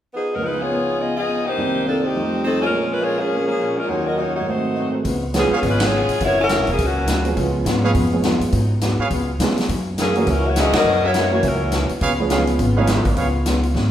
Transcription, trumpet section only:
5.51 G#4 B4 C#5 F5
7.83 G#4 B4 C#5 F5
8.99 G#4 B4 C#5 F5
10.56 F#4 A#4 C#5 E5
11.03 F#4 A#4 C#5 E5
12.01 G#4 B4 C#5 F5
12.31 G#4 B4 C#5 F5
12.76 G#4 B4 C#5 F5
13.16 G#4 B4 C#5 F5

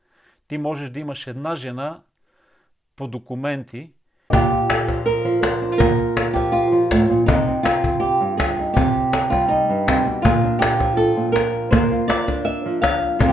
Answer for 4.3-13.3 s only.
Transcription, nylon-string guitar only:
4.32 A#2 G4
4.52 F4
4.70 A4
4.88 F3
5.06 A#4
5.25 F3
5.42 C5
5.62 D4
5.72 F4
5.78 A#2 A#4
6.33 F3 G4
6.52 F4
6.72 F3
6.92 A2
7.10 A#2
7.26 C3 D#4
7.48 C4
7.63 F4
8.00 G4
8.21 G2
8.37 G#4
8.59 D#4
8.74 C3 G4
9.30 G3 F4
9.48 D#4
9.69 G2
9.87 C3
10.07 B2
10.22 A#2 F4
10.44 D4
10.59 G4
10.80 F3
10.97 A4
11.17 A#2
11.32 A#4
11.71 A#3 C5
11.92 F4
12.08 D5
12.28 D4
12.45 E5
12.66 F3
12.82 F5
13.19 C3 F4
13.28 G4

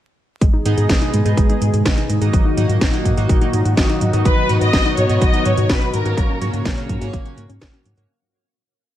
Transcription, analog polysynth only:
0.66 B3 D#4 G#4 D#5
1.01 B3 D#4 G#4 D#5
1.25 B3 D#4 G#4 D#5
1.49 B3 D#4 G#4 D#5
1.85 B3 D#4 G#4 D#5
2.21 A#3 D#4 F#4 D#5
2.57 A#3 D#4 F#4 D#5
2.93 A#3 D#4 F#4 D#5
3.17 A#3 D#4 F#4 D#5
3.41 A#3 D#4 F#4 D#5
3.77 A#3 D#4 F#4 D#5
4.13 B3 D#4 F#4 D#5
4.49 B3 D#4 F#4 D#5
4.85 B3 D#4 F#4 D#5
5.09 B3 D#4 F#4 D#5
5.34 B3 D#4 F#4 D#5
5.69 B3 D#4 F#4 D#5
6.05 A#3 C#4 F#4 C#5
6.41 A#3 C#4 F#4 C#5
6.77 A#3 C#4 F#4 C#5
7.01 A#3 C#4 F#4 C#5
7.25 A#3 C#4 F#4 C#5
7.61 A#3 C#4 F#4 C#5
7.97 A#3 C#4 F#4 C#5

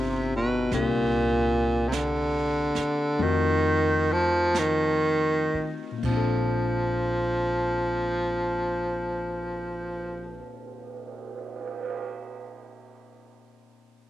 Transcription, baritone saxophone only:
Already playing: C3
0.36 B2
0.74 A#2
1.89 C3
1.95 D3
3.22 D#3
4.12 F3
4.59 D#3
6.05 F3

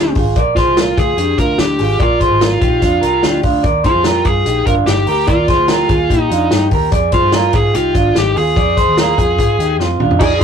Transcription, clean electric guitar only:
Already playing: D4 G4
0.16 F4 G#4
0.37 A#4 D5
0.57 G#4 C5
0.77 F4 A#4
0.97 F4 G#4
1.18 D4 G4
1.38 D4 F4
1.58 D4 G4
1.79 F4 G#4
1.99 A#4 D5
2.20 G#4 C5
2.40 F4 A#4
2.61 D#4 G4
2.81 D4 F4
3.01 G4 A#4
3.23 D4 G4
3.43 D4 F4
3.63 A#4 D5
3.84 G#4 C5
4.04 G4 A#4
4.25 F4 G#4
4.46 D#4 G4
4.66 D4 F4
4.86 D#4 G4
5.07 G4 A#4
5.27 A#4 D5
5.48 G#4 C5
5.69 G4 A#4
5.89 F4 G#4
6.10 D#4 G4
6.30 D4 F4
6.51 D#4 G4
6.72 G4 A#4
6.92 G#4 D5
7.12 G#4 C5
7.34 F4 A#4
7.53 F4 G#4
7.74 D#4 G4
7.94 D4 F4
8.15 D#4 G4
8.36 F4 G#4
8.57 G#4 D5
8.77 G#4 C5
8.97 F4 A#4
9.18 F4 G#4
9.39 F4 G#4
9.59 D#4 G4
9.79 C4 F4
10.00 D4 F4
10.20 G#4 D5

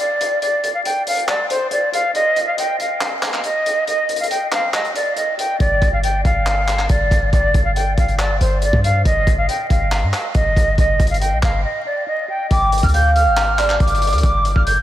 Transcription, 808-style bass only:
5.60 G1
5.82 G1
6.25 G1
6.90 G1
7.11 G1
7.33 G1
7.54 G1
7.98 G1
8.41 G1
8.73 G2
9.05 G1
9.27 G1
9.70 G1
10.03 G2
10.35 G1
10.57 G1
10.78 G1
11.00 G1
11.32 A#1
11.43 G1
12.51 G1
12.83 D2
13.26 G#1
13.80 G1
14.13 D2
14.23 G1
14.56 G1

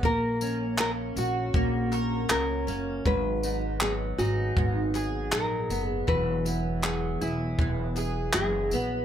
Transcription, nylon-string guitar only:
0.05 A#4
0.80 A#4
1.19 F#4
2.31 A#4
3.06 B4
3.82 G#4
4.18 F#4
5.32 A#4
5.89 G#4
6.08 B4
6.83 G#4
7.21 E4
8.34 G#4

